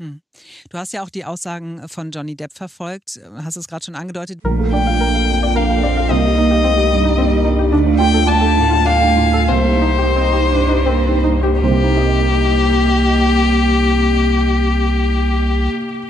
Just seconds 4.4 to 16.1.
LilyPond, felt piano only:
\new Staff \with { instrumentName = "Felt piano" } { \time 3/4 \key c \dorian \tempo 4 = 92 << { r8 g''4. f''4 | ees''2~ ees''8 r8 | r8 g''8 a''4 f''4 | c''2~ c''8 r8 |
<c, c bes ees' g' c'' ees''>2.~ | <c, c bes ees' g' c'' ees''>2. | } \\ { bes,,16 <f' a'>16 d'16 <f' a'>8 <f' a'>16 f,16 <f' a'>16 d'16 <f' a'>16 f,16 <f' a'>16 | c,16 <ees' g'>16 bes16 <ees' g'>8 <ees' g'>16 g,16 <ees' g'>16 bes16 <ees' g'>16 g,16 <ees' g'>16 | d,16 <d' f'>16 a16 <d' f'>8 <d' f'>16 a,16 <d' f'>16 a16 <d' f'>16 a,16 <d' f'>16 | c,16 <ees' g'>16 bes16 <ees' g'>8 <ees' g'>16 g,16 <ees' g'>16 bes16 <ees' g'>16 g,16 <ees' g'>16 |
r2. | r2. | } >> }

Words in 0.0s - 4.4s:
Hm. Du hast ja auch die Aussagen von Johnny Depp verfolgt, hast es gerade schon angedeutet.